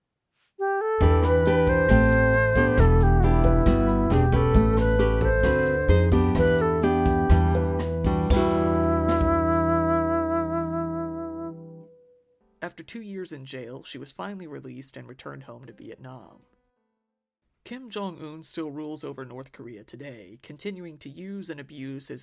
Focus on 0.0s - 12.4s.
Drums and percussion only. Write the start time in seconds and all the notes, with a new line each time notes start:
1.01 kick, closed hi-hat
1.23 cross-stick, closed hi-hat
1.45 closed hi-hat
1.67 kick, closed hi-hat
1.88 kick, cross-stick, closed hi-hat
2.11 closed hi-hat
2.33 closed hi-hat
2.56 kick, closed hi-hat
2.77 kick, cross-stick, closed hi-hat
3.00 closed hi-hat
3.22 closed hi-hat
3.44 kick, closed hi-hat
3.66 kick, cross-stick, closed hi-hat
3.88 closed hi-hat
4.11 cross-stick, closed hi-hat
4.32 kick, closed hi-hat
4.55 kick, closed hi-hat
4.77 cross-stick, closed hi-hat
4.99 closed hi-hat
5.21 kick, closed hi-hat
5.43 kick, cross-stick, closed hi-hat
5.66 closed hi-hat
5.89 closed hi-hat
6.12 kick, closed hi-hat
6.35 kick, cross-stick, closed hi-hat
6.58 closed hi-hat
6.82 closed hi-hat
7.06 kick, closed hi-hat
7.29 kick, cross-stick, closed hi-hat
7.54 closed hi-hat
7.79 cross-stick, closed hi-hat
8.04 kick, closed hi-hat
8.30 kick, crash
9.08 snare
9.21 kick